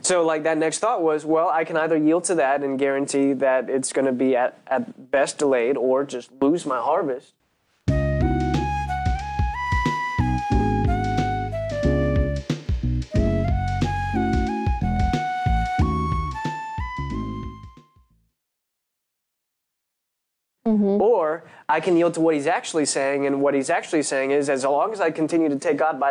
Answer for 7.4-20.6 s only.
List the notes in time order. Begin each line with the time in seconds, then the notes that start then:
7.88 C#2 D#5, kick, ride
8.20 B3 D#4 E4 F#4 F#5, kick
8.40 ride
8.54 G#5, snare, hi-hat pedal, ride
8.88 F#5
9.05 kick, snare, ride
9.15 G5, ride
9.21 G#5
9.39 kick
9.54 B5
9.72 kick, ride
9.86 snare, hi-hat pedal, ride
10.19 B1 G#5, kick
10.38 ride
10.50 G#1 B3 D4 F#4 G4, kick, ride
10.59 G#4
10.84 F#5, kick
11.04 ride
11.17 snare, hi-hat pedal, ride
11.52 E5
11.69 D5, snare, ride
11.83 C#2 B3 D4 F4 G#4, ride
12.16 kick
12.36 ride
12.50 snare, hi-hat pedal, ride
12.69 kick
12.83 B1
13.02 ride
13.11 A3 C#4 D#5
13.15 F#1 E4 G#4 E5, kick, ride
13.44 F5, kick
13.51 F#5
13.68 ride
13.81 G#5, snare, hi-hat pedal, ride
14.13 A3 C#4 E4 F#4 F#5
14.33 kick, snare, ride
14.47 G#5, ride
14.66 kick
14.81 E1 F#5
14.99 kick, ride
15.13 snare, hi-hat pedal, ride
15.46 A1, kick
15.66 ride
15.78 D#2 A3 C#4 D#4 F#4 C#6, kick, ride
16.12 kick
16.31 A5, ride
16.44 snare, hi-hat pedal, ride
16.78 B5, kick
16.97 C#2, ride
17.10 G#1 A3 C4 D#4 F#4, ride
17.14 C6
17.43 kick
17.63 kick, ride
17.77 snare, hi-hat pedal, ride
17.96 kick
18.10 A1
18.29 snare, ride